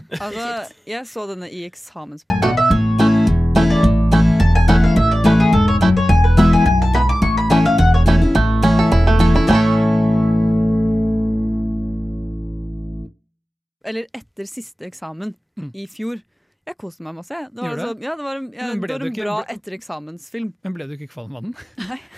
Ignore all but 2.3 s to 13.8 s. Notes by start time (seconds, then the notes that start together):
Already playing: A1 F#2
2.30 G#5
2.42 B2 A3 D4 F#4 F#5
2.57 E5
2.70 A1 A2 C#5
2.98 E3 A3 C#4 E4
3.27 E1 E2
3.55 E3 A3 C#4 E4
3.70 D5
3.83 A1 A2
4.11 E3 A3 C#4 E4
4.40 E1 E2 A5
4.55 G#5
4.68 E3 A3 C#4 E4 F#5
4.84 F5
4.96 A1 A2 E5
5.11 D5
5.24 E3 A3 C#4 E4 B4
5.40 G#4
5.53 E1 G#2 A4
5.68 C#5
5.81 F#2 A3 C#4 E4
5.97 C#5
6.09 E1 E2 G#5
6.24 B4
6.37 E3 G#3 B3 E4 E5
6.53 G#5
6.66 B1 F#2 G#5
6.82 A5
6.93 G#2 B3 E4 B5
7.09 D6
7.22 A1 A2 C#6
7.37 B5
7.50 E3 A3 C#4 E4 G#5
7.65 C#4 E4 F5
7.78 E1 E2 F#5
7.94 C#5
8.06 E3 A3 C#4 E4
8.22 C#4 E4
8.35 A1 A2 A3
8.62 E3 A3 C#4 E4
8.79 A4
8.92 E1 E2 E4
9.07 A3
9.19 E3 A3 C#4 E4 A4
9.35 C#4 E4
9.47 A1 A2 E3 A3 C#4 E4 C#5
9.53 E4 A4